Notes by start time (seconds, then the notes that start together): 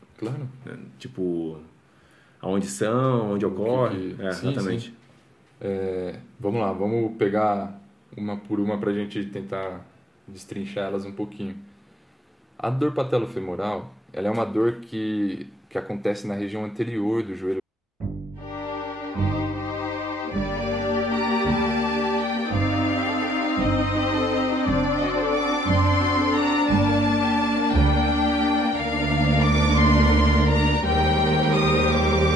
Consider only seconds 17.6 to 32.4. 18.01 G1 G2
18.39 D4 G4 A#4
19.16 G1 G2 D#4 G4 C5
19.56 D#4 G4 C5
20.35 G1 G2 G3 A#3 G4 D5
20.55 A#3
20.73 D4
20.93 G4
21.10 D4 A#5
21.28 A#3
21.46 D2 G3 A5
21.64 A#3
21.82 D4
21.99 G4
22.17 D4 G5
22.35 A#3
22.53 G1 G2 C4 D#4 F5
22.70 D#4
22.86 G4
23.05 A4
23.23 G4
23.41 D#4
23.59 G1 G2 C4 C5 D#5
23.77 D#4
23.95 G4
24.13 A4
24.31 G4
24.51 D#4
24.67 F#1 F#2 C4 D4 D5
24.84 D4
25.00 F#4 D#5
25.10 D5
25.17 A4 C5
25.25 D5
25.34 F#4 D6
25.50 D4
25.66 F#1 F#2 C4 C6
25.83 D4
26.00 F#4
26.19 A4
26.34 F#4 A#5
26.51 D4
26.68 G1 G2 G3 A#3 A5
26.87 A#3
27.04 D4
27.22 G4
27.38 D4
27.55 A#3
27.73 D2 G3 G5
27.91 A#3
28.06 D4
28.24 G4
28.43 D4
28.58 A#3
28.74 D2 A#3 D4 A#4 D5 F5
29.44 D6
29.78 C6
30.50 A#5
30.85 D#2 G3 G4 C5 G5
31.55 D#6
31.91 D6